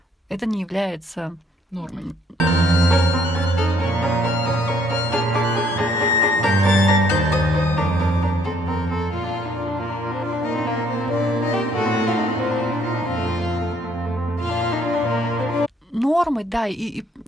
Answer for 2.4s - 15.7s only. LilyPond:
<<
  \new Staff \with { instrumentName = "Violin" } { \time 6/8 \key bes \minor \tempo 4. = 91 f'''4.~ f'''16 ges'''16 a'''16 ges'''16 f'''16 ees'''16 | des'''8 ees'''8 f'''8 ees'''8 des'''8 f'''8 | f'''8 d'''16 ges'''16 aes'''8 bes'''4. | \key bes \major g'''8 a'''8 bes'''8 g'''8 ees'''8 ees'''8 |
d'''4. r4. | f''8. ees''16 d''8 bes'8. c''16 d''8 | ees''8 bes'8 c''8 d''8. ees''16 g''8 | fis''8. f''16 ees''8 c''8. d''16 ees''8 |
f''4. r4. | f''8. ees''16 d''8 bes'8. c''16 d''8 | }
  \new Staff \with { instrumentName = "Violin" } { \time 6/8 \key bes \minor r4 bes'16 r4 r16 a'16 r16 | bes'8 bes'8 bes'8 bes'8 bes'8 bes'8 | aes'8 aes'8 aes'8 aes'8 aes'8 aes'8 | \key bes \major bes'8 bes'8 bes'8 c''8 c''8 c''8 |
bes'8 bes'8 bes'8 a'8 bes'8 a'8 | f'8. ees'16 d'8 bes8. c'16 d'8 | ees'8 bes8 c'8 d'8. ees'16 g'8 | fis'8. f'16 ees'8 c'8. d'16 ees'8 |
f'4. r4. | f'8. ees'16 d'8 bes8. c'16 d'8 | }
  \new Staff \with { instrumentName = "Viola" } { \time 6/8 \key bes \minor r4 des'16 r16 c'8 des'8 ees'8 | des'8 des'8 des'8 des'8 des'8 des'8 | d'8 d'8 d'8 d'8 d'8 d'8 | \key bes \major d'8 d'8 d'8 ees'8 ees'8 ees'8 |
d'8 d'8 d'8 c'8 c'8 c'8 | f'16 d'16 f'16 d'16 f'16 d'16 f'16 d'16 f'16 d'16 f'16 d'16 | bes16 c'16 bes16 c'16 bes16 c'16 bes16 c'16 bes16 c'16 bes16 c'16 | a16 c'16 a16 c'16 a16 c'16 f'16 d'16 f'16 d'16 f'16 d'16 |
c'16 a16 c'16 a16 c'16 a16 c'16 a16 c'16 a16 c'16 a16 | f'16 d'16 f'16 d'16 f'16 d'16 f'16 d'16 f'16 d'16 f'16 d'16 | }
  \new Staff \with { instrumentName = "Cello" } { \clef bass \time 6/8 \key bes \minor f,4. f,4. | bes,4. bes,4. | bes,4. bes,4. | \key bes \major g,4. ees,4. |
f,4. f,4. | bes,4. bes,4. | bes,4. bes,4. | a,4. bes,4. |
f,4. f,4. | bes,4. bes,4. | }
>>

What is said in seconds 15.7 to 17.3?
нормой, да, и, и,